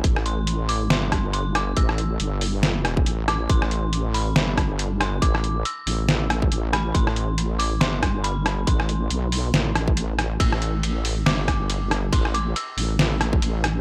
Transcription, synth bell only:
X:1
M:4/4
L:1/8
Q:"Swing 16ths" 1/4=139
K:Am
V:1 name="Synth bell"
z c'2 d' c'2 c' d' | e'3 z4 d' | c'3 b3 z c' | d'2 e'4 z b |
c'3 d' c'2 b2 | c'6 z2 | e'4 d'3 z | c' d' e'4 z2 |]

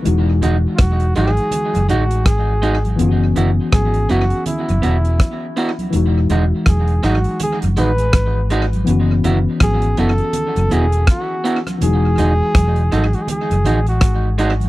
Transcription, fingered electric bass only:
X:1
M:4/4
L:1/16
Q:"Swing 16ths" 1/4=82
K:E
V:1 name="Fingered electric bass" clef=bass
E,,,2 E,,, z E,,,2 G,,, z2 F,,, A,,,2 G,,,4 | F,,,2 F,,, z G,,,2 F,,, z2 F,,, E,,,2 z4 | E,,,2 E,,, z E,,,2 G,,, z2 F,,, A,,,2 G,,,4 | F,,,2 F,,, z G,,,2 F,,, z2 F,,, E,,,2 z4 |
E,,,2 E,,, z E,,,2 G,,, z2 F,,, A,,,2 G,,,4 |]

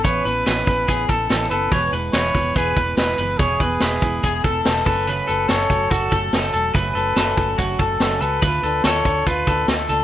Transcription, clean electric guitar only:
X:1
M:4/4
L:1/8
Q:1/4=143
K:F#m
V:1 name="Clean electric guitar"
c B B2 G A2 A | c B B2 G B2 B | c B B2 G A2 A | B A A2 F A2 A |
B A A2 F A2 A | B A A2 =F A2 A |]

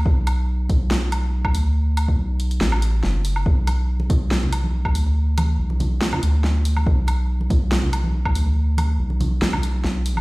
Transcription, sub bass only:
X:1
M:4/4
L:1/8
Q:1/4=141
K:Bm
V:1 name="Sub bass" clef=bass
B,,,4 B,,,3 D,,- | D,,2 B,,,2 A,,,2 F,,,2 | B,,,4 B,,,3 D,,- | D,,2 B,,,2 z D,,3 |
B,,,4 B,,,3 D,,- | D,,2 B,,,2 B,,,2 B,,,2 |]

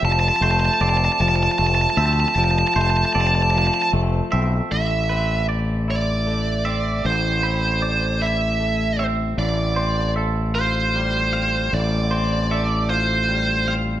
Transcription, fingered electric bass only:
X:1
M:6/8
L:1/8
Q:3/8=51
K:Am
V:1 name="Fingered electric bass" clef=bass
F,,, F,,, F,,, F,,, F,,, D,, | F,,, F,,, F,,,2 F,,, B,,, | A,,,6 | A,,,6 |
A,,,6 | A,,,6 |]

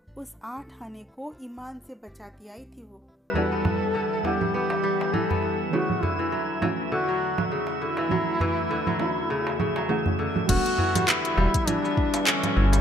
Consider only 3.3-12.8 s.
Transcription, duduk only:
X:1
M:4/4
L:1/16
Q:"Swing 16ths" 1/4=101
K:Edor
V:1 name="Duduk"
A6 G2 G4 A3 z | F2 E4 z2 F4 z2 E2- | E12 z4 | F4 E4 D4 C4 |]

